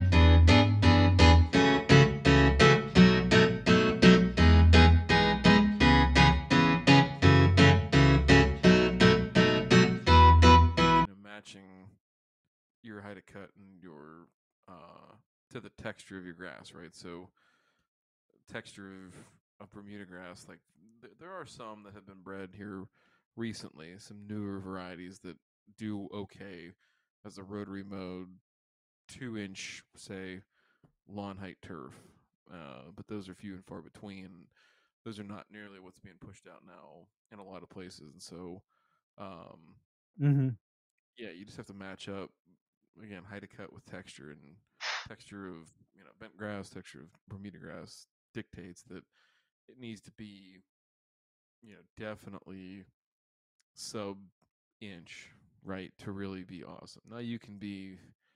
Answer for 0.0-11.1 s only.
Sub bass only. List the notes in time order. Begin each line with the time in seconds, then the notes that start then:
Already playing: F#2
0.13 E2
0.47 G#2
0.83 F#2
1.19 E2
1.41 E2
1.55 A1
1.76 A1
1.89 B1
2.12 B1
2.25 C#2
2.60 A1
2.95 B1
3.31 G#1
3.66 A1
3.88 A1
4.01 B1
4.37 E2
5.09 B1
5.79 C#2
6.50 G#1
7.22 F#2
7.93 C#2
8.64 B1
9.35 F#1
10.07 E2
10.77 B1